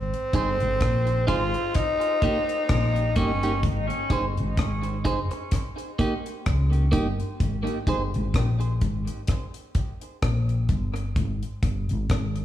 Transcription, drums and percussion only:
0.14 closed hi-hat
0.33 kick, closed hi-hat
0.60 closed hi-hat
0.81 kick, cross-stick, closed hi-hat
1.07 closed hi-hat
1.28 kick, closed hi-hat
1.54 closed hi-hat
1.74 kick, cross-stick, closed hi-hat
2.01 closed hi-hat
2.22 kick, closed hi-hat
2.49 closed hi-hat
2.69 kick, cross-stick, closed hi-hat
2.96 closed hi-hat
3.16 kick, closed hi-hat
3.43 closed hi-hat
3.63 kick, closed hi-hat
3.90 closed hi-hat
4.10 kick, closed hi-hat
4.37 closed hi-hat
4.57 kick, cross-stick, closed hi-hat
4.83 closed hi-hat
5.05 kick, closed hi-hat
5.31 closed hi-hat
5.51 kick, cross-stick, closed hi-hat
5.78 closed hi-hat
5.99 kick, closed hi-hat
6.26 closed hi-hat
6.46 kick, cross-stick, closed hi-hat
6.73 closed hi-hat
6.93 kick, closed hi-hat
7.20 closed hi-hat
7.40 kick, closed hi-hat
7.67 closed hi-hat
7.87 kick, closed hi-hat
8.14 closed hi-hat
8.34 kick, cross-stick, closed hi-hat
8.60 closed hi-hat
8.81 kick, closed hi-hat
9.07 closed hi-hat
9.27 kick, cross-stick, closed hi-hat
9.54 closed hi-hat
9.75 kick, closed hi-hat
10.01 closed hi-hat
10.22 kick, cross-stick, closed hi-hat
10.49 closed hi-hat
10.69 kick, closed hi-hat
10.96 closed hi-hat
11.16 kick, closed hi-hat
11.43 closed hi-hat
11.63 kick, closed hi-hat
11.89 closed hi-hat
12.10 kick, cross-stick, closed hi-hat
12.36 closed hi-hat

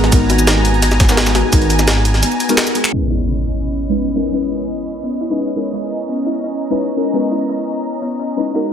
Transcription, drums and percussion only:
0.04 snare, closed hi-hat
0.12 kick, closed hi-hat, ride, shaker
0.30 closed hi-hat, ride, shaker
0.39 shaker
0.47 snare, closed hi-hat, ride, shaker
0.65 closed hi-hat, ride
0.74 closed hi-hat
0.82 snare, closed hi-hat, ride, shaker
0.92 snare, shaker
1.00 kick, snare, closed hi-hat, ride, shaker
1.09 snare, closed hi-hat, shaker
1.17 snare, closed hi-hat, ride
1.27 snare, closed hi-hat, shaker
1.35 snare, closed hi-hat, ride
1.53 kick, closed hi-hat, ride, shaker
1.62 closed hi-hat
1.70 closed hi-hat, ride, shaker
1.79 snare, shaker
1.88 snare, closed hi-hat, ride, shaker
1.97 snare
2.05 closed hi-hat, ride
2.14 snare, closed hi-hat
2.23 closed hi-hat, ride, shaker
2.32 shaker
2.40 closed hi-hat, ride, shaker
2.49 closed hi-hat, shaker
2.58 snare, clap, closed hi-hat, ride
2.67 closed hi-hat, shaker
2.75 closed hi-hat, ride, shaker
2.84 clap, closed hi-hat
2.93 crash

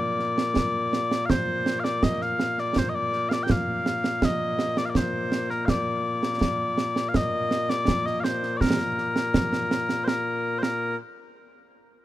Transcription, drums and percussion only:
0.19 snare
0.38 snare
0.56 concert bass drum, snare
0.93 snare
1.11 snare
1.30 concert bass drum, snare
1.66 snare
1.85 snare
2.03 concert bass drum, snare
2.21 snare
2.39 snare
2.58 snare
2.76 concert bass drum, snare
3.13 snare
3.31 snare
3.50 concert bass drum, snare
3.86 snare
4.04 snare
4.22 concert bass drum, snare
4.59 snare
4.77 snare
4.95 concert bass drum, snare
5.32 snare
5.50 snare
5.68 concert bass drum, snare
6.23 snare
6.41 concert bass drum, snare
6.78 snare
6.96 snare
7.14 concert bass drum, snare
7.51 snare
7.70 snare
7.88 concert bass drum, snare
8.07 snare
8.24 snare
8.43 snare
8.61 concert bass drum, snare
8.80 snare
8.98 snare
9.16 snare
9.34 concert bass drum, snare
9.53 snare
9.71 snare
9.89 snare
10.08 snare
10.63 snare

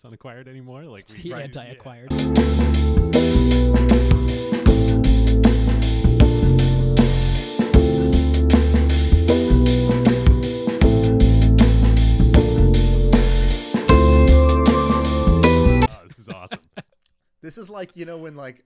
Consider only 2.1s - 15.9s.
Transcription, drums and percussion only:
2.19 closed hi-hat
2.36 snare, open hi-hat
2.59 snare
2.74 open hi-hat
3.13 open hi-hat
3.51 open hi-hat
3.74 snare
3.89 snare, open hi-hat
4.11 kick
4.28 open hi-hat
4.52 snare
4.66 kick, open hi-hat
4.88 closed hi-hat
5.04 open hi-hat
5.27 closed hi-hat
5.44 snare, open hi-hat
5.67 snare
5.82 open hi-hat
6.20 kick, open hi-hat
6.59 open hi-hat
6.97 snare, open hi-hat
7.35 open hi-hat
7.59 snare
7.74 kick, open hi-hat
8.13 open hi-hat
8.34 closed hi-hat
8.50 snare, open hi-hat
8.74 snare
8.89 open hi-hat
9.28 open hi-hat
9.66 open hi-hat
9.89 snare
10.05 snare, open hi-hat
10.27 kick
10.43 open hi-hat
10.67 snare
10.81 kick, open hi-hat
11.03 closed hi-hat
11.20 open hi-hat
11.42 closed hi-hat
11.58 snare, open hi-hat
11.83 snare
11.97 open hi-hat
12.34 kick, open hi-hat
12.74 open hi-hat
13.13 snare, open hi-hat
13.50 open hi-hat
13.74 snare
13.89 kick, open hi-hat
14.27 open hi-hat
14.49 closed hi-hat
14.66 snare, open hi-hat
14.90 snare
15.04 open hi-hat
15.43 open hi-hat
15.82 open hi-hat

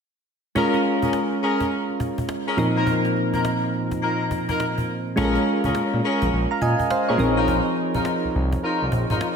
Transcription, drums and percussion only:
0.56 cajon bass
0.74 cajon slap
0.84 cajon slap
1.02 cajon bass
1.13 cajon slap
1.32 cajon slap
1.42 cajon slap
1.60 cajon bass, cajon slap
1.71 cajon slap
1.89 cajon slap
2.00 cajon bass
2.18 cajon bass
2.29 cajon slap
2.47 cajon slap
2.58 cajon bass
2.76 cajon slap
2.87 cajon bass
3.05 cajon slap
3.16 cajon slap
3.34 cajon bass
3.45 cajon slap
3.63 cajon slap
3.73 cajon slap
3.91 cajon bass, cajon slap
4.20 cajon slap
4.31 cajon bass
4.49 cajon bass
4.60 cajon slap
4.78 cajon bass
4.89 cajon slap
5.07 cajon slap
5.17 cajon bass
5.35 cajon slap
5.46 cajon slap
5.64 cajon bass
5.75 cajon slap
5.93 cajon slap
6.03 cajon slap
6.22 cajon bass, cajon slap
6.32 cajon slap
6.50 cajon slap
6.61 cajon bass
6.80 cajon bass
6.90 cajon slap
7.08 cajon slap
7.19 cajon bass
7.37 cajon slap
7.48 cajon bass
7.66 cajon slap
7.77 cajon slap
7.95 cajon bass
8.05 cajon slap
8.24 cajon slap
8.34 cajon slap
8.52 cajon bass, cajon slap
8.81 cajon slap
8.92 cajon bass
9.10 cajon bass
9.21 cajon slap

